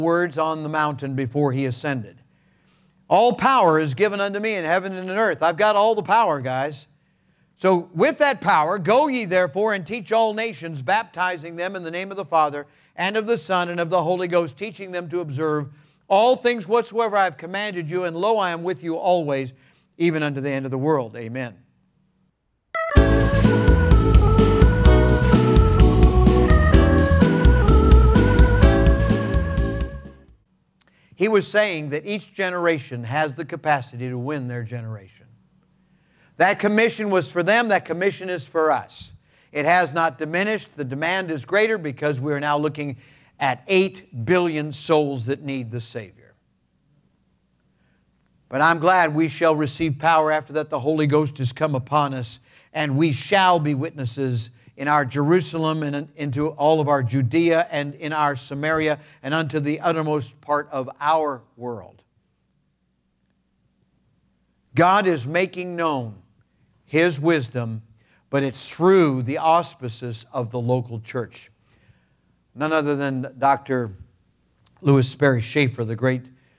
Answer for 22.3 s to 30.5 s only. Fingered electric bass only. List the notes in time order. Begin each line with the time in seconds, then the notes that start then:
22.97 A1
23.33 A1
23.43 A2
23.68 E2
23.91 A1
24.15 G1
24.62 A1
24.85 B1
25.21 B1
25.34 B2
25.56 F#1
25.80 A1
26.15 B1
26.50 D#2
26.74 E2
27.10 E2
27.22 E3
27.45 B1
27.68 C#2
27.92 B1
28.15 G1
28.39 G#1
28.63 A1
28.98 A1
29.10 A2
29.34 E2
29.57 A1
29.93 C#2
30.28 G#1